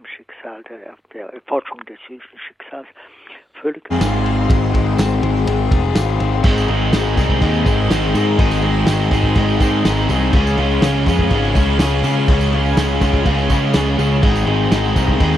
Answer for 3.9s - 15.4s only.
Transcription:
Already playing: G#3 C4 F4 G#4 C5 F5 C6
4.00 G#1 F4, snare, ride, tambourine
4.25 C4, ride
4.49 G#1 G#3 G5, kick, ride
4.73 G#3, kick, ride
4.97 G#1 C4, snare, ride, tambourine
5.22 G#1 G#3, ride
5.36 snare
5.46 G#1 C4, ride
5.71 F1 G#4, kick, ride
5.95 G#1 F4, snare, ride, tambourine
6.20 G#1 C4, ride
6.43 G#1 G#2 D#3 G#3 C4 D#4 G#4 C5 D#5 C6, kick, crash
6.57 tambourine
6.68 G#1 G#2 D#3 G#3 C4 D#4 G#4, crash
6.93 G#1 G#2 D#3 G#3 C4 D#4 G#4, snare, tambourine, crash
7.06 tambourine
7.17 C2 G#2 D#3 G#3 C4 D#4 G#4, kick, tambourine, crash
7.30 kick
7.41 D#2 G#2 D#3 G#3 C4 D#4 G#4, kick, crash
7.55 tambourine
7.65 G#1 G#2 D#3 G#3 C4 D#4 G#4, kick, tambourine, crash
7.89 G#1 G#2 D#3 G#3 C4 D#4 G#4, snare, tambourine, crash
8.14 G#2 D#3 G#3 C4 D#4 G#4, tambourine, crash
8.38 G#1 G#2 D#3 G#3 C4 D#4 G#4, kick, crash
8.51 snare, tambourine
8.62 G#2 D#3 G#3 C4 D#4 G#4, crash
8.86 G#1 G#2 D#3 G#3 C4 D#4 G#4, snare, tambourine, crash
9.01 tambourine
9.11 G#1 G#2 D#3 G#3 C4 D#4 G#4, kick, tambourine, crash
9.24 kick
9.35 G#1 G#2 D#3 G#3 C4 D#4 G#4, kick, crash
9.50 tambourine
9.60 G#2 D#3 G#3 C4 D#4 G#4, kick, tambourine, crash
9.84 G#1 G#2 D#3 G#3 C4 D#4 G#4, snare, tambourine, crash
9.98 tambourine
10.09 C2 G#2 D#3 G#3 C4 D#4 G#4, tambourine, crash
10.32 C#2 C#3 G#3 C#4 F4 G#4 C#5 F5 C#6, kick, crash
10.47 tambourine
10.57 C#2 C#3 G#3 C#4 F4 G#4, crash
10.81 C#2 C#3 G#3 C#4 F4 G#4, snare, tambourine, crash
10.96 tambourine
11.06 F2 C#3 G#3 C#4 F4 G#4, kick, tambourine, crash
11.19 kick
11.30 G#1 C#3 G#3 C#4 F4, kick, crash
11.35 G#4
11.44 tambourine
11.55 C#2 C#3 G#3 C#4 F4 G#4, kick, tambourine, crash
11.79 C#2 C#3 G#3 C#4 F4 G#4, snare, tambourine, crash
11.92 tambourine
12.03 C#3 G#3 C#4 F4 G#4, tambourine, crash
12.28 C#2 C#3 G#3 C#4 F4 G#4, kick, tambourine, crash
12.41 tambourine
12.53 C#3 G#3 C#4 F4 G#4, crash
12.66 tambourine
12.77 C#2 C#3 G#3 C#4 F4 G#4, snare, tambourine, crash
12.90 tambourine
13.01 C#2 C#3 G#3 C#4 F4 G#4, kick, tambourine, crash
13.13 kick
13.25 C#2 C#3 G#3 C#4 F4 G#4, kick, tambourine, crash
13.38 tambourine
13.49 C#3 G#3 C#4 F4 G#4, kick, tambourine, crash
13.73 C#2 C#3 G#3 C#4 F4 G#4, snare, tambourine, crash
13.87 tambourine
13.97 C#2 C#3 G#3 C#4 F4 G#4, tambourine, crash
14.11 tambourine
14.21 G#1 G#2 D#3 G#3 C4 D#4 G#4 C5 D#5 C6, kick, crash
14.36 tambourine
14.45 G#1 G#2 D#3 G#3 C4 D#4 G#4, crash
14.70 G#1 G#2 D#3 G#3 C4 D#4 G#4, snare, tambourine, crash
14.84 tambourine
14.95 C2 G#2 D#3 G#3 C4 D#4 G#4, kick, tambourine, crash
15.08 kick
15.19 D#2 G#2 D#3 G#3 C4 D#4 G#4, kick, crash
15.33 tambourine

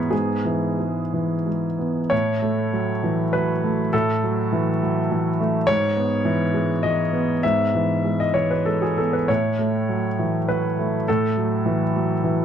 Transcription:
Already playing: G#2 E3 G#3 B3 B4 C#5
0.10 G#2 G#4
0.45 E3
0.79 G#3
1.14 E3
1.46 G#3
1.79 B3
2.10 A2 C#5
2.42 A3
2.73 F#3
3.03 E3
3.33 F#3 B4
3.64 A3
3.93 A2 A4
4.24 F#3
4.53 E3
4.82 F#3
5.11 E3
5.40 A3
5.67 G#2 C#5
5.97 B3
6.25 E3
6.54 G#3
6.83 E3 D#5
7.13 B3
7.43 G#2 E5
7.75 E3
8.05 G#3
8.20 D#5
8.34 E3 C#5
8.51 B4
8.65 G#3 A4
8.82 G#4
8.97 B3 A4
9.13 B4
9.28 A2 C#5
9.59 A3
9.89 F#3
10.19 E3
10.48 F#3 B4
10.79 A3
11.08 A2 A4
11.37 F#3
11.66 E3
11.96 F#3
12.24 E3

